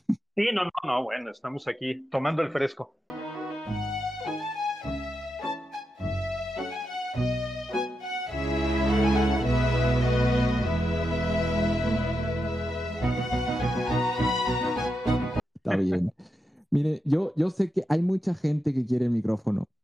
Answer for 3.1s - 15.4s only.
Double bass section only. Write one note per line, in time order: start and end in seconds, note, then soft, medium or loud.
3.67 4.13 G#1 soft
4.84 5.31 C#2 soft
6.01 6.47 F#1 medium
7.16 7.62 B1 soft
8.30 9.41 C#2 medium
9.46 10.60 B1 soft
10.63 12.82 E1 soft
13.01 13.07 B1 medium
13.31 13.37 B1 soft
13.60 13.66 B1 soft
13.89 13.95 B1 medium
14.19 14.25 B1 medium
14.47 14.53 B1 soft
14.77 14.83 B1 soft
15.06 15.12 B1 medium
15.35 15.40 G#1 medium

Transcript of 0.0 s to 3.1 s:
Sí, no, no, no, bueno, estamos aquí tomando el fresco.